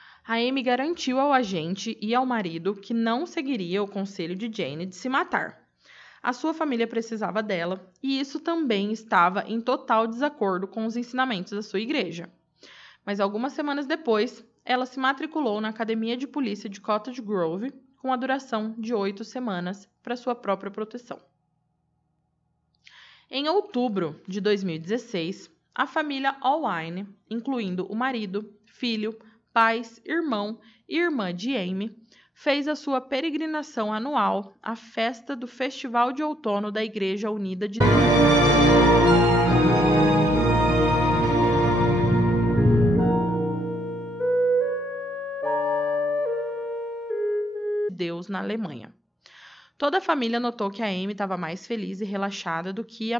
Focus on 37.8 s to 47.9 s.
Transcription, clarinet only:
\new Staff \with { instrumentName = "Clarinet" } { \time 3/4 \key bes \phrygian \tempo 4 = 72 f'2 ees'4 | f'4 f'4. aes'8 | bes'4. ces''8 des''4 | d''4 bes'4 aes'8 aes'8 | }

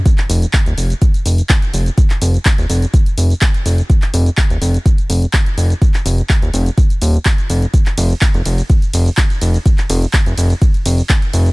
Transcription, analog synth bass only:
\new Staff \with { instrumentName = "Analog synth bass" } { \clef bass \time 4/4 \key ees \lydian \tempo 4 = 125 r8 f,,16 r8 ees,,16 f,,16 r8. f,,16 r8. f,,16 r16 | r8 f,,16 r8 ees,,16 f,,16 r8. f,,16 r8. f,,16 r16 | r8 f,,16 r8 ees,,16 f,,16 r8. f,,16 r8. f,,16 r16 | r8 f,,16 r8 ees,,16 f,,16 r8. ees,,16 r8. f,,16 r16 |
r8 f,,16 r8 f,,16 f,,16 r8. f,,16 r8. f,,16 r16 | r8 f,,16 r8 f,,16 f,,16 r8. f,,16 r8. f,,16 r16 | }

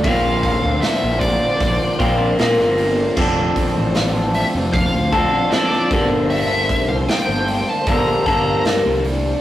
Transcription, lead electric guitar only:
\new Staff \with { instrumentName = "Lead electric guitar" } { \time 4/4 \key g \minor \tempo 4 = 77 f''4 e''8 d''4. r4 | r4. e''8 f''4 d''8. r16 | e''8. f''16 g''8. a''16 bes''4 r4 | }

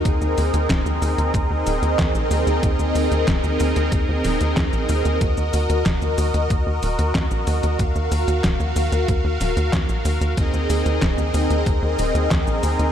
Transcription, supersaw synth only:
\new Staff \with { instrumentName = "Supersaw synth" } { \time 4/4 \key aes \mixolydian \tempo 4 = 93 << { <c' bes' ees''>1~ | <c' bes' ees''>1 | ees''1 | f''1 |
<c' ees' bes' ees''>1 | } \\ { <ees' aes'>1~ | <ees' aes'>1 | ges'1~ | ges'1 |
aes'1 | } >> }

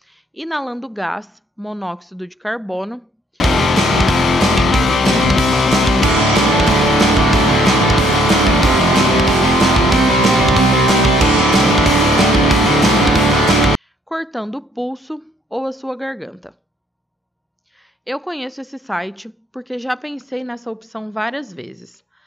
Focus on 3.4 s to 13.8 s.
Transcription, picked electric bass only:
\new Staff \with { instrumentName = "Picked electric bass" } { \clef bass \time 4/4 \key d \minor \tempo 4 = 185 f,,8 f,,8 d,,8 c,8 f,,4 f,,8 f,,8 | c,8 c,8 bes,,8 g,,8 c,4 c,8 c,8 | d,,8 d,,8 c,8 a,,8 d,,4 d,,8 d,,8 | d,,8 d,,8 c,8 a,,8 d,,4 d,,8 e,,8 |
f,,8 f,,8 d,,8 c,8 f,,4 f,,8 d,,8 | c,8 c,8 bes,,8 g,,8 c,4 c,8 c,8 | d,,8 d,,8 c,8 a,,8 d,,4 d,,8 d,,8 | d,,8 d,,8 c,8 a,,8 d,,4 d,,8 d,,8 | }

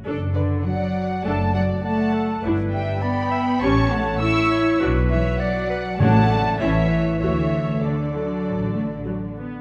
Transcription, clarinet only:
\new Staff \with { instrumentName = "Clarinet" } { \time 4/4 \key d \major \tempo 4 = 100 r2 d''4 d''8 a'8 | b'4 d''8 e''8 cis''4 a'8 cis''8 | b'4 d''8 b'8 cis''8 d''8 cis''8 b'8 | a'2.~ a'8 r8 | }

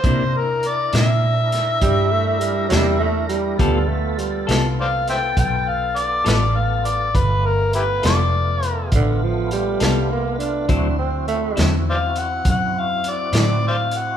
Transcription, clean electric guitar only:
\new Staff \with { instrumentName = "Clean electric guitar" } { \time 12/8 \key g \mixolydian \tempo 4. = 68 <c bes d' e'>8 r4 <c bes d' e'>8 r2 r8 <c bes d' e'>8 r4 | <g b f' a'>8 r4 <g b f' a'>8 r2 r8 <g b f' a'>8 r4 | r4. <g b f' a'>8 r2 r8 <g b f' a'>8 r4 | <d fis c' e'>8 r4 <d fis c' e'>8 r2 r8 <d fis c' e'>8 r4 | }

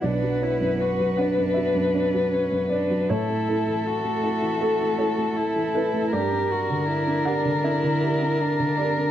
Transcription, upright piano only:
\new Staff \with { instrumentName = "Upright piano" } { \time 4/4 \key b \minor \tempo 4 = 79 << { d''4. fis''8 e''4. d''8 | cis''2 a'8 cis''4 b'8 | d''4. fis''8 e''4. d''8 | } \\ { b,,16 fis16 <d' cis''>16 fis,8 fis16 <d' cis''>16 fis,16 fis16 fis,16 <d' cis''>16 fis8 fis,16 <d' cis''>16 fis16 | a,16 a16 <e' a'>16 e8 a16 e'16 e16 a16 e16 <e' a'>16 a8 e16 <e' a'>16 a16 | g,16 d'16 <g' bes'>16 d8 d'16 <g' bes'>16 d16 d'16 d16 <g' bes'>16 d'8 d16 <g' bes'>16 d'16 | } >> }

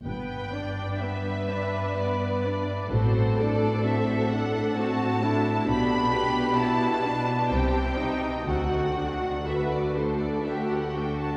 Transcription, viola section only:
\new Staff \with { instrumentName = "Viola section" } { \time 3/4 \key g \major \tempo 4 = 63 <b b'>8 <d' d''>8 <b b'>8 <d' d''>8 <b b'>8 <d' d''>8 | <c' fis'>8 <d' a'>8 <c' fis'>8 <d' a'>8 <c' fis'>8 <d' a'>8 | <b g'>8 <d' b'>8 <b g'>8 <d' b'>8 <c' c''>8 <ees' ees''>8 | <fis' a'>8 <d' fis'>8 <fis' a'>8 <d' fis'>8 <fis' a'>8 <d' fis'>8 | }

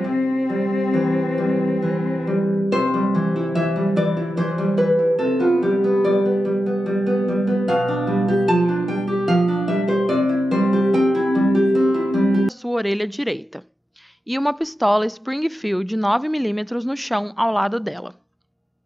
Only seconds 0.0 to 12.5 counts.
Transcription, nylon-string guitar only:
\new Staff \with { instrumentName = "Nylon-string guitar" } { \time 3/4 \key c \major \tempo 4 = 73 << { r2. | c''4 e''8 d''8 c''8 b'8 | a'16 f'16 g'8 d''4. r8 | f''4 a''8 g''8 f''8 e''16 c''16 |
d''8 c''8 g''4. r8 | } \\ { c8 g8 e8 g8 e8 g8 | c16 g16 e16 e'16 e16 g16 e16 e'16 e16 g16 e16 e'16 | c16 b16 g16 b16 g16 b16 g16 b16 g16 b16 g16 b16 | b,16 d'16 g16 g'16 f16 d'16 g16 g'16 f16 d'16 g16 g'16 |
c16 e'16 g16 g'16 c'16 e'16 g16 g'16 c'16 e'16 g16 g'16 | } >> }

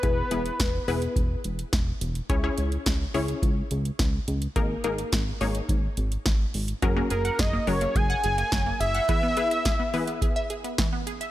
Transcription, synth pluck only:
\new Staff \with { instrumentName = "Synth pluck" } { \time 4/4 \key e \lydian \tempo 4 = 106 <b e' gis' b'>16 r16 <b e' gis' b'>8 r8 <b e' gis' b'>4~ <b e' gis' b'>16 r4 r16 | <cis' e' gis' cis''>16 <cis' e' gis' cis''>8. r8 <cis' e' gis' cis''>4~ <cis' e' gis' cis''>16 r4 r16 | <ais dis' gis' ais'>16 r16 <ais dis' gis' ais'>8 r8 <ais dis' gis' cis''>4~ <ais dis' gis' cis''>16 r4 r16 | <cis' fis' gis' ais'>16 <cis' fis' gis' ais'>8. r8 <cis' fis' gis' ais'>4~ <cis' fis' gis' ais'>16 r4 r16 |
<b e' gis' b'>16 r16 <b e' gis' b'>8 r8 <b e' gis' b'>4~ <b e' gis' b'>16 r4 r16 | }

